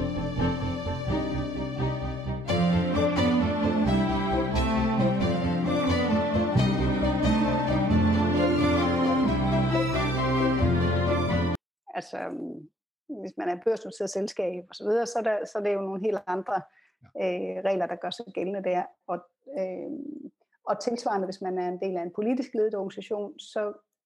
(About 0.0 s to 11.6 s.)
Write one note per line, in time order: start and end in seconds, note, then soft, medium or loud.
0.00 1.01 F3 soft
0.00 0.93 C4 soft
0.00 0.97 D4 soft
0.00 1.08 A4 soft
0.00 0.19 C5 soft
0.00 2.23 D5 medium
0.16 0.25 F1 soft
0.16 0.24 F2 soft
0.16 0.25 C4 soft
0.16 0.24 A4 soft
0.38 0.46 F1 medium
0.38 0.47 F2 medium
0.38 0.61 C4 medium
0.38 0.60 A4 medium
0.62 0.70 F1 soft
0.62 0.70 F2 soft
0.62 0.71 C4 soft
0.62 0.70 A4 soft
0.85 0.94 F1 soft
0.85 0.93 F2 soft
0.85 2.41 C3 soft
0.85 0.94 C4 soft
0.85 0.94 A4 soft
0.94 3.73 C4 soft
0.98 2.58 D4 soft
1.03 2.47 G4 soft
1.08 1.16 C2 medium
1.08 1.17 C2 soft
1.08 1.75 C3 medium
1.08 1.31 D#4 medium
1.08 1.29 G4 soft
1.31 1.40 C2 soft
1.31 1.41 D#4 soft
1.31 1.39 G4 soft
1.55 1.63 C2 soft
1.55 1.65 D#4 soft
1.55 1.63 G4 soft
1.78 1.87 C2 soft
1.78 2.01 D#4 soft
1.78 2.00 G4 soft
2.02 2.10 C2 soft
2.02 2.11 C2 soft
2.02 2.11 D#4 soft
2.02 2.10 G4 soft
2.26 2.34 C2 soft
2.26 2.35 C2 soft
2.26 2.36 D#4 soft
2.26 2.35 G4 soft
2.48 2.58 F2 medium
2.48 3.87 F3 medium
2.48 2.92 F3 medium
2.48 2.70 D5 medium
2.48 2.90 F5 medium
2.52 3.15 C4 medium
2.59 3.62 D4 medium
2.71 2.81 F2 medium
2.71 3.87 A4 medium
2.71 2.80 A4 medium
2.82 3.50 C5 medium
2.93 3.04 F2 medium
2.93 3.18 D4 medium
2.93 3.01 C5 medium
2.93 3.39 D5 medium
2.93 3.03 D6 medium
2.97 3.04 A4 medium
2.97 3.04 D5 medium
3.05 3.27 A5 medium
3.16 3.26 F2 medium
3.16 3.40 B3 loud
3.16 3.86 D4 medium
3.16 3.38 D5 medium
3.16 3.25 B5 medium
3.29 3.87 A5 medium
3.40 3.49 F2 medium
3.40 3.85 A3 medium
3.40 3.49 A4 medium
3.40 3.87 D5 medium
3.40 3.84 A5 medium
3.52 4.28 C5 medium
3.63 3.71 F2 medium
3.63 3.87 D4 soft
3.63 3.72 A4 medium
3.63 3.71 C5 medium
3.63 3.72 D5 medium
3.74 3.96 C4 medium
3.85 3.93 C2 medium
3.85 5.23 C3 medium
3.85 4.08 G3 medium
3.85 4.52 E4 medium
3.85 4.07 E5 medium
3.85 4.07 G5 medium
3.97 4.96 C4 soft
4.08 4.17 C2 soft
4.08 4.53 G3 medium
4.08 5.23 E4 medium
4.08 4.16 G4 medium
4.08 4.52 G5 medium
4.19 4.85 G4 medium
4.30 4.39 C2 medium
4.30 4.40 E4 medium
4.30 4.74 C5 medium
4.30 4.39 C5 soft
4.30 4.40 C5 medium
4.42 4.63 E5 medium
4.52 4.62 C2 medium
4.52 4.98 A3 loud
4.52 5.89 C4 medium
4.52 4.75 E5 medium
4.52 5.23 G5 medium
4.52 4.97 A5 medium
4.64 5.23 E5 medium
4.75 4.83 C2 soft
4.75 4.86 G4 soft
4.75 5.53 C5 medium
4.86 5.22 G4 medium
4.97 5.06 C2 medium
4.97 5.21 G3 medium
4.97 6.42 C4 soft
4.97 5.07 E4 medium
4.97 5.07 C5 medium
4.97 5.20 G5 medium
5.09 5.22 G3 soft
5.20 5.29 F2 medium
5.20 6.58 F3 medium
5.20 5.66 F3 medium
5.20 5.41 D5 medium
5.20 5.66 F5 medium
5.32 6.31 D4 soft
5.43 5.52 F2 soft
5.43 5.51 A4 medium
5.43 6.58 A4 medium
5.54 6.20 C5 medium
5.65 5.75 F2 medium
5.65 5.89 D4 medium
5.65 5.74 F4 medium
5.65 5.73 C5 medium
5.65 6.08 D5 medium
5.65 5.74 D5 medium
5.65 5.88 D6 medium
5.76 5.97 A5 medium
5.87 5.96 F2 medium
5.87 6.10 B3 loud
5.87 6.55 D4 medium
5.87 6.10 D5 medium
5.87 6.11 B5 medium
5.87 7.21 C6 medium
5.99 6.57 A5 medium
6.09 6.19 F2 medium
6.09 6.55 A3 medium
6.09 6.18 A4 medium
6.09 7.10 D5 medium
6.09 6.54 A5 medium
6.21 6.88 C5 soft
6.33 6.43 F2 medium
6.33 6.77 D4 soft
6.33 6.42 F4 medium
6.33 6.42 C5 medium
6.33 6.42 D5 medium
6.43 6.66 C4 soft
6.53 6.64 C2 medium
6.53 7.92 C3 medium
6.53 7.19 C3 medium
6.53 6.78 G3 medium
6.53 7.88 D#4 medium
6.53 6.77 G5 medium
6.58 6.78 D#5 medium
6.67 7.66 C4 soft
6.78 6.87 C2 medium
6.78 7.22 G3 medium
6.78 7.00 D4 medium
6.78 6.88 C5 medium
6.78 7.22 G5 medium
6.89 7.43 C5 medium
7.01 7.09 C2 medium
7.01 7.55 D4 medium
7.01 7.09 D#4 medium
7.01 7.09 D5 medium
7.01 7.11 D5 medium
7.11 7.32 D5 medium
7.22 7.31 C2 medium
7.22 7.67 A3 medium
7.22 7.44 D#5 medium
7.22 7.67 A5 medium
7.22 8.46 C6 medium
7.34 8.34 D5 medium
7.44 7.53 C2 medium
7.44 8.12 C5 medium
7.44 7.54 C5 medium
7.56 8.00 D4 medium
7.67 7.76 C2 medium
7.67 7.90 G3 medium
7.67 9.13 C4 medium
7.67 7.77 D#4 medium
7.67 7.76 D5 medium
7.67 7.77 D5 medium
7.67 7.90 G5 medium
7.79 7.92 G3 soft
7.90 8.54 F2 medium
7.90 8.50 F2 medium
7.90 9.27 F3 medium
7.90 8.36 A3 medium
7.90 8.57 D4 medium
7.90 7.99 D5 medium
7.90 8.34 A5 medium
8.01 8.23 D4 medium
8.13 8.90 C5 medium
8.13 8.21 D5 medium
8.24 9.01 D4 medium
8.35 8.58 F4 medium
8.35 8.45 F4 medium
8.35 8.45 C5 medium
8.35 8.56 D5 medium
8.35 8.44 D5 medium
8.35 8.58 F6 medium
8.57 9.18 F2 medium
8.57 8.80 D4 loud
8.57 9.24 F4 medium
8.57 8.78 D5 medium
8.57 8.68 D5 medium
8.57 8.80 D6 loud
8.68 9.92 C6 medium
8.79 9.25 C4 medium
8.79 8.87 D5 medium
8.79 9.25 C6 medium
8.91 9.58 C5 medium
9.02 9.27 D4 medium
9.02 9.13 F4 medium
9.02 9.12 C5 medium
9.02 9.12 D5 medium
9.14 9.35 C4 soft
9.25 9.86 C2 medium
9.25 10.62 C3 medium
9.25 9.71 G3 medium
9.25 9.92 E4 medium
9.25 9.35 E5 medium
9.25 9.71 G5 medium
9.37 10.37 C4 medium
9.48 9.70 E4 medium
9.48 9.59 E5 medium
9.59 10.15 C5 medium
9.71 9.93 E4 medium
9.71 10.27 E4 medium
9.71 9.80 E4 medium
9.71 9.80 C5 medium
9.71 9.81 E5 medium
9.71 9.93 E6 medium
9.82 10.03 E5 medium
9.93 10.53 C2 medium
9.93 10.02 D4 loud
9.93 10.61 G4 medium
9.93 10.02 E5 medium
9.93 11.55 C6 medium
9.93 10.16 D6 medium
10.04 10.62 E5 soft
10.16 10.60 C4 medium
10.16 11.55 C5 medium
10.16 10.24 E5 medium
10.16 10.62 C6 medium
10.28 10.63 E4 medium
10.37 11.55 C4 medium
10.37 10.47 E4 medium
10.37 10.47 C5 medium
10.37 10.45 E5 medium
10.50 10.63 G3 soft
10.58 11.21 F2 medium
10.58 11.26 F2 medium
10.58 11.07 F3 medium
10.58 11.55 F3 medium
10.58 11.28 F4 medium
10.58 10.66 D5 medium
10.63 11.07 F5 medium
10.73 11.55 F4 soft
10.80 10.88 D5 medium
10.80 11.55 D5 medium
10.96 11.55 A4 medium
11.06 11.16 D4 medium
11.06 11.17 F4 medium
11.06 11.14 D5 medium
11.06 11.17 D5 medium
11.06 11.52 F5 medium
11.06 11.30 D6 medium
11.19 11.40 D6 soft
11.29 11.55 F2 medium
11.29 11.38 B3 medium
11.29 11.55 D4 medium
11.29 11.39 D5 medium
11.29 11.55 A5 medium
11.29 11.53 B5 medium
11.41 11.55 D6 soft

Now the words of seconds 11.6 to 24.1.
altså hvis man er børsnoteret selskab og så videre, så er, der, så er det jo nogle helt andre øh, regler, der gør sig gældende der. Og øh, og tilsvarende, hvis man er en del af en politisk ledet organisation, så